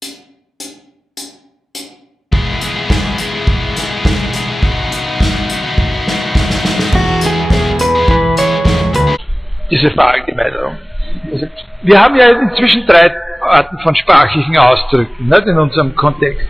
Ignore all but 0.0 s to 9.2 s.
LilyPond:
<<
  \new Staff \with { instrumentName = "Clean electric guitar" } { \time 4/4 \key e \major \tempo 4 = 104 r1 | r1 | r1 | fis'8 gis'4 b'8 b'8 cis''4 b'8 | }
  \new Staff \with { instrumentName = "Overdriven electric guitar" } { \time 4/4 \key e \major r1 | <e, b, e gis b gis'>8 <e gis b gis'>16 <e gis b gis'>16 <e, b, e gis b gis'>8 <e gis b gis'>16 <e gis b gis'>8. <e gis b gis'>16 <e gis b gis'>16 <e, b, e gis b gis'>8 <e gis b gis'>16 <e gis b gis'>16 | <dis b dis' fis'>8 <dis b dis' fis'>16 <b dis' fis'>16 <dis b dis' fis'>8 <dis b dis' fis'>16 <b dis' fis'>8. <dis b dis' fis'>16 <b dis' fis'>16 <dis b dis' fis'>8 <dis b dis' fis'>16 <b dis' fis'>16 | r8 <e gis b gis'>16 r16 <e gis b gis'>16 r8 <e gis b gis'>16 r8 <e gis b gis'>16 r16 <e gis b gis'>16 r8 <e gis b gis'>16 | }
  \new Staff \with { instrumentName = "Picked electric bass" } { \clef bass \time 4/4 \key e \major r1 | r1 | r1 | e,4 e,4 e4 e,8 d,16 r16 | }
  \new DrumStaff \with { instrumentName = "Drums" } \drummode { \time 4/4 hh4 hh4 hh4 hh4 | bd8 hh8 <bd sn>8 hh8 bd8 <hh sn>8 <bd sn>8 hh8 | bd8 hh8 <bd sn>8 hh8 bd8 sn8 <bd sn>16 sn16 sn16 sn16 | <cymc bd>8 hh8 <bd sn>8 hh8 bd8 hh8 <bd sn>8 hh8 | }
>>